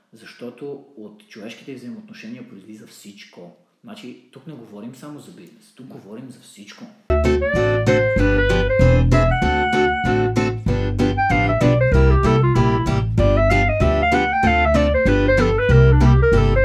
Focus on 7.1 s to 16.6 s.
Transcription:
Already playing: D2 E5
7.24 D3 A3 C4 F#4 A4
7.41 D5
7.54 A1 D3 A3 C4 F#4 A4
7.86 D3 A3 C4 F#4 A4 C5
8.16 G1 D3 F3 B3 D4 G4 B4
8.38 B4
8.49 D3 F3 B3 D4 G4
8.70 C5
8.79 E1 E3 C4 D4 G#4
9.11 E3 C4 D4 G#4 E5
9.31 F#5
9.42 D2 D3 A3 C4 F#4 A4
9.72 D3 A3 C4 F#4 A4
10.04 A1 D3 A3 C4 F#4 A4
10.36 D3 A3 C4 F#4 A4
10.66 G1 D3 F3 B3 D4 G4
10.99 D3 F3 B3 D4 G4
11.18 G5
11.29 A1 D3 F3 B3 D4 G4 F5
11.48 E5
11.61 B1 D3 F3 B3 D4 G4 D5
11.80 C5
11.92 C2 C3 G3 A#3 E4 G4 A#4
12.11 G4
12.23 C2 C3 G3 A#3 E4 G4 A4
12.43 F4
12.55 A#1 C3 G3 A#3 E4 G4
12.86 A1 C3 G3 A#3 E4 G4
13.18 G1 D3 F3 B3 D4 G4 D5
13.37 E5
13.50 D3 F3 B3 D4 G4 F5
13.69 D#5
13.80 D2 D3 F3 B3 D4 G4 E5
14.02 F5
14.12 D3 F3 B3 D4 G4 F#5
14.33 G5
14.43 D2 D3 A3 C4 F4 A4
14.47 F5
14.65 E5
14.74 D3 A3 C4 F4 A4 D5
14.94 C5
15.05 G1 D3 F3 B3 D4 G4 B4
15.28 C5
15.37 D3 F3 B3 D4 G4 A4
15.59 B4
15.69 C2 C3 G3 A#3 E4 G4 A#4
15.92 D4
16.00 C3 G3 A#3 E4 G4
16.06 G4
16.22 A#4
16.32 G1 C3 G3 A#3 E4 G4
16.38 A4
16.56 C5

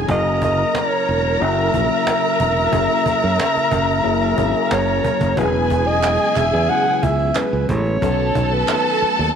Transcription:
Already playing: F#3 B3 C#4 A4
0.07 F#1 C#3 F#3 A#3 C#4 E4 G#4 A#4 A#5, cajon bass
0.11 D#5
0.42 D#5, cajon bass
0.75 C#5, cajon slap
1.08 E1, cajon slap
1.39 F#1 F#3 A#3 C#4 E4 F#4 E5, cajon slap
1.72 A#1 F#3 A#3 C#4 E4 A#4, cajon bass
2.07 cajon slap
2.40 E1, cajon bass
2.58 cajon slap
2.71 F#1 F#3 A#3 C#4 E4 G#4, cajon bass
3.06 muted fingered electric bass stroke, cajon bass
3.24 F#2
3.40 cajon slap
3.57 muted fingered electric bass stroke
3.72 F#1, cajon bass, cajon slap
4.04 F#1 F#3 A#3 C#4 E4 G#4, cajon slap
4.36 G#1 F#3 A#3 C#4 E4 G#4, cajon bass
4.71 F#1 C#5, cajon slap
5.04 cajon bass
5.21 F#1, cajon bass, cajon slap
5.35 E1 C#3 F#3 G#3 B3 C#4 E4 G#4 B4 G#5, cajon bass
5.53 cajon slap
5.70 cajon bass
5.87 D#5, cajon slap
6.03 cajon slap, clap
6.20 cajon slap
6.36 E1 E5, cajon bass, clap
6.54 E2, cajon slap
6.69 F#3 B3 C#4 E4 G#4 F#5, cajon slap
6.86 cajon slap
6.97 F#5
7.03 C#2 E5, cajon bass
7.20 cajon slap
7.35 B4, cajon slap, clap
7.52 C#2, cajon slap
7.69 A1 C#5, cajon bass
7.85 cajon slap
8.01 B1 D#3 F#3 A3 B3 C#4 D#4 F#4 A4 A5, cajon bass
8.18 cajon slap
8.35 B1, cajon bass
8.52 B4, cajon slap
8.68 cajon slap, clap
8.85 cajon slap
9.02 muted fingered electric bass stroke, cajon slap
9.18 D#2, cajon slap

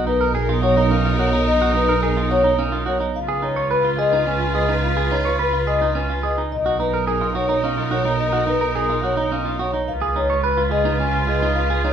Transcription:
Already playing: B1 D#4 A#4
0.07 D#4 B4
0.21 A#4
0.35 G#4 A#4
0.49 F4
0.63 F#4 C#5
0.77 D#4
0.91 C#4 F5
1.05 F4
1.19 F#4 C#5
1.33 D#4
1.47 D#5
1.61 F#4
1.75 D#4 B4
1.89 A#4
2.03 G#4 A#4
2.17 F4
2.31 F#4 C#5
2.44 D#4
2.59 C#4
2.72 F4
2.86 F#4 C#5
3.00 D#4
3.14 C#2 F4 B4 F5
3.28 G#4
3.42 D#4 C#5
3.56 C#5
3.71 B4
3.84 F4
3.99 G#4 D#5
4.13 D#4
4.27 C#4 G#5
4.40 F4
4.55 G#4 D#5
4.69 D#4
4.83 F5
4.97 G#4
5.11 D#4 C#5
5.25 C#5
5.39 B4
5.53 F4
5.67 G#4 D#5
5.82 D#4
5.95 C#4 G#5
6.10 F4
6.23 G#4 D#5
6.38 D#4
6.51 B1 D#4 A#4 D#5
6.66 F#4
6.80 D#4 B4
6.94 A#4
7.07 G#4 A#4
7.21 F4
7.35 F#4 C#5
7.49 D#4
7.64 C#4 F5
7.77 F4
7.91 F#4 C#5
8.05 D#4
8.20 D#5
8.33 F#4
8.47 D#4 B4
8.61 A#4
8.75 G#4 A#4
8.89 F4
9.03 F#4 C#5
9.17 D#4
9.32 C#4 F5
9.45 F4
9.59 F#4 C#5
9.73 D#4
9.87 C#2 F4 B4 F5
10.02 G#4
10.16 D#4 C#5
10.30 C#5
10.44 B4
10.57 F4
10.71 G#4 D#5
10.85 D#4
11.00 C#4 G#5
11.14 F4
11.28 G#4 D#5
11.42 D#4
11.56 F5
11.70 G#4
11.84 D#4 C#5

